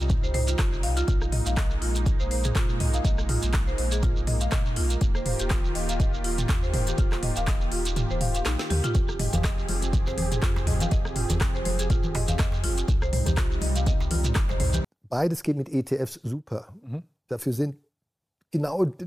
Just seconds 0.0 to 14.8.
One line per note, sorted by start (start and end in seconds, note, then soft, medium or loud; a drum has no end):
0.00 0.18 C2 medium
0.00 1.04 C3 medium
0.00 1.04 G3 medium
0.00 4.97 D#4 medium
0.09 kick loud
0.09 closed hi-hat soft
0.09 mid tom loud
0.09 shekere medium
0.23 0.55 C2 medium
0.23 0.33 C5 medium
0.23 shekere soft
0.34 0.47 C5 loud
0.34 mid tom medium
0.34 open hi-hat medium
0.48 0.54 F4 medium
0.48 closed hi-hat medium
0.48 shekere medium
0.58 0.85 G1 medium
0.58 0.66 F4 medium
0.58 kick loud
0.58 cross-stick loud
0.58 clap medium
0.58 closed hi-hat soft
0.58 shekere medium
0.73 shekere soft
0.83 1.03 C2 medium
0.83 0.96 F5 loud
0.83 open hi-hat medium
0.97 1.06 F4 loud
0.97 closed hi-hat medium
0.97 shekere medium
1.07 1.41 A#1 loud
1.07 4.97 G#3 medium
1.07 8.91 A#3 medium
1.07 1.20 F4 medium
1.07 kick loud
1.07 closed hi-hat soft
1.07 shekere medium
1.21 cross-stick medium
1.21 shekere soft
1.32 1.40 D#5 medium
1.32 mid tom medium
1.32 open hi-hat medium
1.46 1.77 A#1 loud
1.46 1.56 F5 medium
1.46 closed hi-hat medium
1.46 shekere medium
1.57 1.69 D#5 loud
1.57 kick loud
1.57 cross-stick loud
1.57 clap loud
1.57 closed hi-hat soft
1.57 shekere medium
1.70 shekere soft
1.81 2.15 A#1 loud
1.81 1.94 F4 medium
1.81 open hi-hat medium
1.95 closed hi-hat medium
1.95 shekere medium
2.06 kick loud
2.06 closed hi-hat soft
2.06 shekere medium
2.20 2.51 A#1 medium
2.20 2.30 C5 medium
2.20 shekere soft
2.31 2.43 C5 medium
2.31 open hi-hat medium
2.44 2.55 G#4 medium
2.44 closed hi-hat medium
2.44 mid tom medium
2.44 shekere medium
2.55 2.81 A#2 medium
2.55 2.68 F4 medium
2.55 kick loud
2.55 cross-stick loud
2.55 clap loud
2.55 closed hi-hat soft
2.55 shekere medium
2.69 shekere soft
2.80 3.00 A#1 loud
2.80 2.87 D#5 medium
2.80 mid tom medium
2.80 open hi-hat medium
2.94 3.04 F5 medium
2.94 closed hi-hat medium
2.94 shekere medium
3.05 3.38 A#1 loud
3.05 3.17 D#5 loud
3.05 kick loud
3.05 closed hi-hat soft
3.05 shekere medium
3.18 cross-stick medium
3.18 shekere soft
3.29 3.41 F4 medium
3.29 mid tom medium
3.29 open hi-hat medium
3.42 3.74 A#1 loud
3.42 closed hi-hat medium
3.42 shekere medium
3.53 kick loud
3.53 cross-stick loud
3.53 clap loud
3.53 closed hi-hat soft
3.53 shekere medium
3.67 3.77 C5 medium
3.67 shekere soft
3.78 4.12 A#1 medium
3.78 3.91 C5 medium
3.78 open hi-hat medium
3.91 4.02 G#4 medium
3.91 closed hi-hat medium
3.91 shekere medium
4.02 4.15 F4 medium
4.02 kick loud
4.02 closed hi-hat soft
4.02 mid tom loud
4.02 shekere medium
4.17 4.48 A#1 medium
4.17 shekere soft
4.27 4.35 D#5 medium
4.27 mid tom medium
4.27 open hi-hat medium
4.41 4.51 F5 medium
4.41 closed hi-hat medium
4.41 shekere medium
4.52 4.78 A#2 medium
4.52 4.64 D#5 loud
4.52 kick loud
4.52 cross-stick loud
4.52 clap loud
4.52 closed hi-hat soft
4.52 shekere medium
4.66 shekere soft
4.76 4.96 A#1 loud
4.76 4.89 F4 medium
4.76 open hi-hat medium
4.90 closed hi-hat medium
4.90 shekere medium
5.01 5.35 D#1 loud
5.01 8.91 D#3 medium
5.01 8.91 F4 medium
5.01 12.84 G4 medium
5.01 kick loud
5.01 closed hi-hat soft
5.01 shekere medium
5.15 5.25 C5 medium
5.15 cross-stick medium
5.15 shekere soft
5.26 5.38 C5 medium
5.26 mid tom medium
5.26 open hi-hat medium
5.39 5.71 D#1 loud
5.39 5.50 G4 medium
5.39 closed hi-hat medium
5.39 shekere medium
5.50 5.63 F4 medium
5.50 kick loud
5.50 cross-stick loud
5.50 clap loud
5.50 closed hi-hat soft
5.50 shekere medium
5.65 shekere soft
5.75 6.08 D#1 loud
5.75 5.83 D#5 medium
5.75 open hi-hat medium
5.89 5.99 F5 medium
5.89 closed hi-hat medium
5.89 shekere medium
6.00 6.12 D#5 loud
6.00 kick loud
6.00 closed hi-hat soft
6.00 shekere medium
6.13 6.45 D#1 medium
6.13 shekere soft
6.24 6.37 F4 medium
6.24 open hi-hat medium
6.38 closed hi-hat medium
6.38 mid tom medium
6.38 shekere medium
6.49 6.75 D#2 medium
6.49 kick loud
6.49 cross-stick loud
6.49 clap loud
6.49 closed hi-hat soft
6.49 shekere medium
6.63 6.72 C5 medium
6.63 shekere soft
6.73 6.93 D#1 loud
6.73 6.86 C5 medium
6.73 mid tom medium
6.73 open hi-hat medium
6.87 6.98 G4 medium
6.87 closed hi-hat medium
6.87 shekere medium
6.98 7.32 D#1 loud
6.98 7.11 F4 medium
6.98 kick loud
6.98 closed hi-hat soft
6.98 shekere medium
7.12 cross-stick medium
7.12 clap soft
7.12 shekere soft
7.23 7.30 D#5 medium
7.23 mid tom medium
7.23 open hi-hat medium
7.36 7.68 D#1 loud
7.36 7.47 F5 medium
7.36 closed hi-hat medium
7.36 shekere medium
7.47 7.60 D#5 medium
7.47 kick loud
7.47 cross-stick loud
7.47 clap loud
7.47 closed hi-hat soft
7.47 shekere medium
7.61 shekere soft
7.72 8.05 D#1 medium
7.72 7.84 F4 medium
7.72 open hi-hat medium
7.85 closed hi-hat medium
7.85 shekere medium
7.96 closed hi-hat soft
7.96 mid tom medium
7.96 shekere medium
8.10 8.42 D#1 medium
8.10 8.20 C5 medium
8.10 shekere soft
8.21 8.33 F5 medium
8.21 mid tom medium
8.21 open hi-hat medium
8.35 8.45 F5 medium
8.35 closed hi-hat medium
8.35 shekere medium
8.45 8.56 A#1 loud
8.45 8.58 D#4 loud
8.45 cross-stick loud
8.45 snare medium
8.45 clap loud
8.45 closed hi-hat soft
8.45 shekere medium
8.59 snare medium
8.59 shekere soft
8.70 8.81 D#2 medium
8.70 8.78 G4 loud
8.70 open hi-hat loud
8.70 mid tom medium
8.84 8.94 F4 loud
8.84 closed hi-hat medium
8.84 mid tom medium
8.84 shekere medium
8.95 9.28 F1 loud
8.95 12.84 F3 medium
8.95 12.84 C4 medium
8.95 9.07 F4 medium
8.95 12.84 G#4 medium
8.95 kick loud
8.95 closed hi-hat soft
8.95 djembe tone medium
8.95 shekere medium
9.09 cross-stick medium
9.09 shekere soft
9.19 9.27 D#5 medium
9.19 mid tom medium
9.19 open hi-hat loud
9.19 high conga medium
9.33 9.65 F1 loud
9.33 9.44 F5 medium
9.33 closed hi-hat medium
9.33 low conga loud
9.33 djembe bass loud
9.33 shekere medium
9.44 9.56 D#5 loud
9.44 kick loud
9.44 cross-stick loud
9.44 clap loud
9.44 closed hi-hat soft
9.44 shekere medium
9.59 shekere soft
9.69 10.02 F1 medium
9.69 9.81 F4 medium
9.69 open hi-hat medium
9.69 high conga medium
9.82 closed hi-hat medium
9.82 high conga medium
9.82 shekere medium
9.93 kick loud
9.93 closed hi-hat soft
9.93 low conga loud
9.93 shekere medium
10.07 10.38 F1 medium
10.07 10.17 C5 medium
10.07 djembe slap medium
10.07 shekere soft
10.17 10.30 C5 medium
10.17 open hi-hat loud
10.17 djembe tone medium
10.17 high conga medium
10.17 low conga medium
10.32 10.42 G#4 medium
10.32 closed hi-hat medium
10.32 mid tom medium
10.32 shekere medium
10.42 10.68 F2 medium
10.42 10.55 F4 medium
10.42 kick loud
10.42 cross-stick loud
10.42 clap loud
10.42 closed hi-hat soft
10.42 shekere medium
10.56 djembe slap loud
10.56 high conga medium
10.56 shekere soft
10.67 10.87 F1 loud
10.67 10.74 D#5 medium
10.67 mid tom medium
10.67 open hi-hat loud
10.67 djembe bass medium
10.80 10.91 F5 medium
10.80 closed hi-hat medium
10.80 low conga loud
10.80 shekere medium
10.91 11.25 F1 loud
10.91 11.04 D#5 loud
10.91 kick loud
10.91 closed hi-hat soft
10.91 djembe tone medium
10.91 shekere medium
11.05 cross-stick medium
11.05 shekere soft
11.16 11.29 F4 medium
11.16 mid tom medium
11.16 open hi-hat loud
11.30 11.61 F1 loud
11.30 closed hi-hat medium
11.30 djembe bass medium
11.30 low conga loud
11.30 shekere medium
11.41 kick loud
11.41 cross-stick loud
11.41 clap loud
11.41 closed hi-hat soft
11.41 shekere medium
11.55 11.64 C5 medium
11.55 shekere soft
11.65 11.99 F1 medium
11.65 11.78 C5 medium
11.65 open hi-hat loud
11.65 high conga loud
11.79 11.89 G#4 medium
11.79 closed hi-hat medium
11.79 shekere medium
11.90 12.02 F4 medium
11.90 kick loud
11.90 closed hi-hat soft
11.90 mid tom loud
11.90 shekere medium
12.03 12.35 F1 medium
12.03 low conga loud
12.03 shekere soft
12.15 12.22 D#5 medium
12.15 mid tom medium
12.15 open hi-hat medium
12.15 djembe slap loud
12.28 12.39 F5 medium
12.28 closed hi-hat medium
12.28 djembe tone medium
12.28 low conga medium
12.28 shekere medium
12.39 12.65 F2 medium
12.39 12.51 D#5 loud
12.39 kick loud
12.39 cross-stick loud
12.39 clap loud
12.39 closed hi-hat soft
12.39 djembe bass loud
12.39 shekere medium
12.52 djembe slap loud
12.52 shekere soft
12.63 12.83 F1 loud
12.63 12.76 F4 medium
12.63 open hi-hat loud
12.63 high conga medium
12.63 djembe tone medium
12.78 closed hi-hat medium
12.78 shekere medium
12.88 13.22 C2 loud
12.88 14.85 C3 medium
12.88 14.85 G3 medium
12.88 14.85 D#4 medium
12.88 kick loud
12.88 closed hi-hat soft
12.88 djembe tone medium
12.88 shekere medium
13.02 13.12 C5 medium
13.02 cross-stick medium
13.02 shekere soft
13.13 13.25 C5 medium
13.13 mid tom medium
13.13 open hi-hat medium
13.13 high conga medium
13.26 13.58 C2 loud
13.26 13.37 G4 medium
13.26 closed hi-hat medium
13.26 djembe bass loud
13.26 low conga loud
13.26 shekere medium
13.37 13.50 F4 medium
13.37 kick loud
13.37 cross-stick loud
13.37 clap loud
13.37 closed hi-hat soft
13.37 shekere medium
13.52 shekere soft
13.61 13.95 C2 medium
13.61 13.69 D#5 medium
13.61 open hi-hat medium
13.61 high conga loud
13.75 13.86 F5 medium
13.75 closed hi-hat medium
13.75 high conga medium
13.75 shekere medium
13.86 13.99 D#5 loud
13.86 kick loud
13.86 closed hi-hat soft
13.86 low conga medium
13.86 shekere medium
14.00 14.32 C2 medium
14.00 djembe slap medium
14.00 shekere soft
14.11 14.24 F4 medium
14.11 open hi-hat medium
14.11 djembe tone medium
14.11 high conga medium
14.11 low conga loud
14.24 closed hi-hat medium
14.24 mid tom medium
14.24 shekere medium
14.35 14.62 G1 medium
14.35 kick loud
14.35 cross-stick loud
14.35 clap medium
14.35 closed hi-hat soft
14.35 shekere medium
14.49 14.59 C5 medium
14.49 djembe slap loud
14.49 high conga medium
14.49 shekere soft
14.60 14.80 C2 loud
14.60 14.73 C5 medium
14.60 mid tom medium
14.60 open hi-hat loud
14.60 djembe bass medium
14.73 14.84 G4 medium
14.73 closed hi-hat medium
14.73 low conga loud
14.73 shekere medium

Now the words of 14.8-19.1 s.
beides geht mit ETFs super. Mhm. Dafür sind genau,